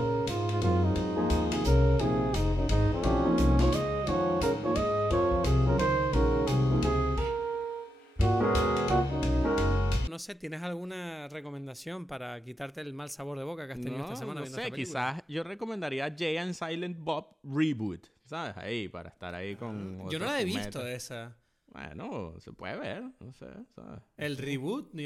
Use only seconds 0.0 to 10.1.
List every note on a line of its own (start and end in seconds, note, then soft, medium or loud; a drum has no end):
0.00 0.25 A#2 medium
0.00 0.28 C#3 medium
0.00 0.27 A#4 medium
0.27 0.60 G#2 medium
0.27 0.48 F4 medium
0.27 hi-hat pedal soft
0.27 ride medium
0.31 0.49 G#2 medium
0.49 0.62 G#2 medium
0.49 0.62 F4 medium
0.49 ride soft
0.61 0.95 F#2 medium
0.61 1.13 F#3 soft
0.61 1.13 C4 soft
0.61 1.13 F4 soft
0.61 0.86 F4 medium
0.61 1.13 A#4 soft
0.61 ride soft
0.65 0.87 G#2 medium
0.84 1.55 G#2 medium
0.84 1.55 D#4 medium
0.95 1.29 F2 medium
0.95 ride soft
1.16 1.62 F3 medium
1.16 1.61 A#3 medium
1.16 1.62 D#4 soft
1.16 1.62 G#4 medium
1.30 1.63 D#2 medium
1.30 hi-hat pedal soft
1.30 ride medium
1.52 1.64 C3 medium
1.52 1.65 G#4 medium
1.52 ride medium
1.64 1.98 C2 medium
1.64 2.00 C#3 medium
1.64 2.02 A#4 medium
1.64 hi-hat pedal medium
1.99 2.36 C3 medium
1.99 2.19 F3 soft
1.99 2.19 A#3 soft
1.99 2.19 D#4 soft
1.99 2.19 G#4 medium
1.99 2.36 G#4 medium
1.99 ride soft
2.34 2.67 F1 medium
2.34 2.55 G#2 medium
2.34 2.56 D#4 medium
2.34 hi-hat pedal soft
2.34 ride medium
2.55 2.67 F#2 medium
2.55 2.68 D#4 medium
2.69 2.89 G#1 medium
2.69 2.89 G#2 medium
2.69 2.90 D#4 medium
2.69 ride medium
2.91 3.60 F2 medium
2.91 3.63 C#4 medium
2.91 muted upright bass stroke soft
3.02 3.23 A#1 medium
3.02 3.22 E3 medium
3.02 3.22 A3 medium
3.02 3.22 D4 soft
3.02 3.22 G4 medium
3.02 ride soft
3.25 3.55 F3 medium
3.25 3.55 A#3 medium
3.25 3.55 D#4 medium
3.25 3.55 G#4 medium
3.38 3.71 C2 medium
3.38 hi-hat pedal medium
3.38 ride soft
3.59 3.73 F3 medium
3.59 3.71 F3 medium
3.59 3.71 A#3 soft
3.59 3.71 D#4 soft
3.59 3.71 F4 soft
3.59 3.76 C#5 medium
3.59 snare medium
3.59 ride soft
3.72 4.06 C#2 medium
3.72 4.07 G#3 medium
3.72 4.10 D#5 medium
3.72 hi-hat pedal medium
3.72 ride medium
4.06 4.40 F2 medium
4.06 4.58 D#3 soft
4.06 4.40 F3 medium
4.06 4.58 G#3 soft
4.06 4.59 C#4 soft
4.06 4.42 C#5 medium
4.06 4.58 F#5 soft
4.06 ride soft
4.40 4.74 A2 medium
4.40 4.51 C#3 medium
4.40 4.52 A#4 medium
4.40 hi-hat pedal medium
4.40 ride medium
4.63 4.74 F3 soft
4.63 4.78 F3 medium
4.63 4.74 A#3 soft
4.63 4.74 D#4 soft
4.63 4.74 G#4 medium
4.63 4.78 C#5 medium
4.76 5.09 G#2 medium
4.76 5.10 G#3 medium
4.76 5.10 D#5 loud
4.76 ride soft
5.10 5.43 F2 medium
5.10 5.62 C3 soft
5.10 5.61 F3 soft
5.10 5.46 F3 medium
5.10 5.62 F4 soft
5.10 5.62 A#4 soft
5.10 5.46 C#5 medium
5.10 ride soft
5.31 kick medium
5.44 5.77 C2 medium
5.44 5.66 C3 medium
5.44 5.66 G#4 medium
5.44 hi-hat pedal soft
5.44 ride medium
5.66 5.78 C#3 medium
5.66 5.78 F#3 soft
5.66 5.78 C4 soft
5.66 5.78 F4 soft
5.66 5.78 A#4 medium
5.66 5.79 A#4 medium
5.78 6.12 C#2 medium
5.78 6.14 D#3 medium
5.78 6.15 C5 loud
5.78 ride medium
6.13 6.46 A#1 medium
6.13 6.49 C#3 medium
6.13 6.65 D#3 soft
6.13 6.65 G#3 soft
6.13 6.65 C#4 soft
6.13 6.65 F#4 medium
6.13 6.49 A#4 medium
6.13 ride soft
6.46 6.80 C2 medium
6.46 6.82 C3 medium
6.46 6.82 G#4 medium
6.46 hi-hat pedal soft
6.46 ride medium
6.71 6.82 F3 soft
6.71 6.82 A#3 medium
6.71 6.82 D#4 soft
6.71 6.82 G#4 medium
6.82 7.16 C#2 medium
6.82 7.15 C3 medium
6.82 7.20 G#4 loud
6.82 ride medium
7.17 7.86 A#4 medium
7.17 kick medium
7.17 crash medium
8.19 8.53 G#2 medium
8.19 8.44 A#2 medium
8.19 8.42 F#4 medium
8.19 ride soft
8.40 8.89 B2 medium
8.40 8.85 G#3 medium
8.40 8.86 C#4 medium
8.40 8.86 F#4 medium
8.40 8.88 G#4 loud
8.40 8.86 A#4 medium
8.54 8.88 D#2 medium
8.54 hi-hat pedal medium
8.54 ride medium
8.76 ride soft
8.88 9.21 C#2 medium
8.88 9.00 A#2 medium
8.88 8.99 F#4 medium
8.88 ride medium
9.11 9.75 F#2 medium
9.11 9.75 D#4 medium
9.22 9.42 B1 medium
9.22 ride soft
9.44 9.89 G#3 medium
9.44 9.89 C#4 medium
9.44 9.89 F#4 medium
9.44 9.89 A#4 medium
9.58 9.91 F#1 medium
9.58 ride medium
9.91 10.07 A#1 medium
9.91 hi-hat pedal soft
9.91 ride medium
10.03 snare soft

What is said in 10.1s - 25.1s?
no sé, ¿tienes alguna recomendación para quitarte el mal sabor de boca que has tenido esta semana? No sé, quizás yo recomendaría Jay and Silent Bob Reboot, ¿sabes? Ahí, para estar ahí con. Ah, yo no la he visto esa. Bueno, se puede ver, no sé, ¿sabes? El reboot,